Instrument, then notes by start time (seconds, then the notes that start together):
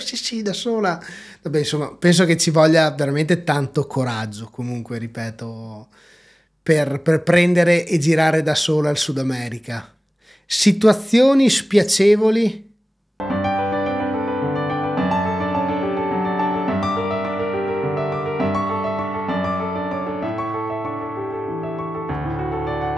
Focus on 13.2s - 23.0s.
grand piano
Already playing: C2 G2 D4 B4 C5 E5 A5
13.30 G2 D5
13.44 G5
13.59 B4
13.72 D4 D5
13.86 C4 G5
14.00 D4 B4
14.14 A4
14.28 B4
14.42 D3
14.55 D5
14.70 D4 G5
14.84 B4
14.97 F#2 D5
15.11 A5
15.25 A4
15.40 D4 D5
15.55 C#4 A5
15.68 D4 A4
15.83 G4
15.97 A4
16.11 F#3
16.25 D5
16.39 D4 A5
16.54 A4
16.68 G2 E5
16.83 D6
16.97 A#4
17.11 E5
17.25 D4 D6
17.39 A#4
17.54 G4
17.68 A#4
17.83 D3
17.97 E5
18.12 D6
18.26 A#4
18.40 G2 E5
18.55 C#6
18.69 A4
18.84 E5
18.99 D4 C#6
19.14 A4
19.28 F#2 D5
19.44 D6
19.60 A4
19.75 D4 D5
19.91 C#4 D6
20.06 D4 A4
20.22 A2 E5
20.38 C#6
20.54 A4
20.70 E5
20.85 D4 C#6
21.01 A4
21.17 G4
21.32 A4
21.48 E3
21.63 E5
21.79 C#6
21.95 A4
22.09 D2
22.24 A2
22.39 F#4
22.52 A4
22.67 D5
22.81 F#5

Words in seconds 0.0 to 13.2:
Sì, sì, da sola. Vabbè, insomma, penso che ci voglia veramente tanto coraggio, comunque, ripeto, per, per prendere e girare da sola il Sud America. Situazioni spiacevoli?